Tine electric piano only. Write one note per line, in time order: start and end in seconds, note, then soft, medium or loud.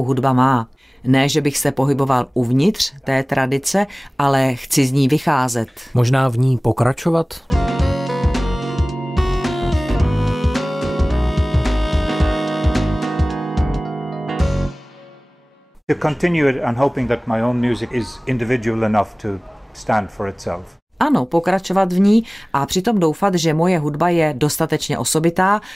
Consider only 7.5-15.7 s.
7.52 8.41 C#3 medium
7.52 8.41 F#3 medium
7.52 8.42 A#3 medium
7.52 8.42 F4 medium
8.62 9.48 C#3 medium
8.62 9.49 F#3 medium
8.62 9.49 A#3 medium
8.62 8.70 E4 medium
8.70 9.52 F4 medium
9.89 9.97 C#3 medium
9.89 9.97 F#3 medium
9.89 9.98 A#3 medium
9.89 9.98 F4 medium
9.99 10.66 D#3 medium
9.99 10.66 G#3 medium
9.99 10.66 B3 medium
9.99 10.66 F#4 medium
10.82 11.69 D#3 medium
10.82 11.69 G#3 medium
10.82 11.69 B3 medium
10.82 10.91 F4 medium
10.89 11.72 F#4 medium
12.08 12.17 D#3 loud
12.08 12.17 G#3 medium
12.08 12.18 B3 medium
12.08 12.18 F#4 loud
12.19 12.86 D#3 medium
12.19 12.86 G#3 medium
12.19 12.86 B3 medium
12.19 12.87 F#4 loud
13.02 13.89 D#3 medium
13.02 13.89 G#3 medium
13.02 13.89 B3 medium
13.02 13.89 F#4 loud
13.02 13.28 A#5 medium
13.30 13.55 G#5 medium
13.57 13.83 F#5 medium
13.85 14.11 F5 medium
14.12 14.38 D#5 medium
14.28 14.37 D#3 medium
14.28 14.37 G#3 medium
14.28 14.37 B3 medium
14.28 14.38 F#4 loud
14.39 14.65 C#3 medium
14.39 14.65 F#3 medium
14.39 14.65 A#3 medium
14.39 14.65 F4 medium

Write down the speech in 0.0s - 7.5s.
hudba má. Ne, že bych se pohyboval uvnitř té tradice, ale chci z ní vycházet. Možná v ní pokračovat?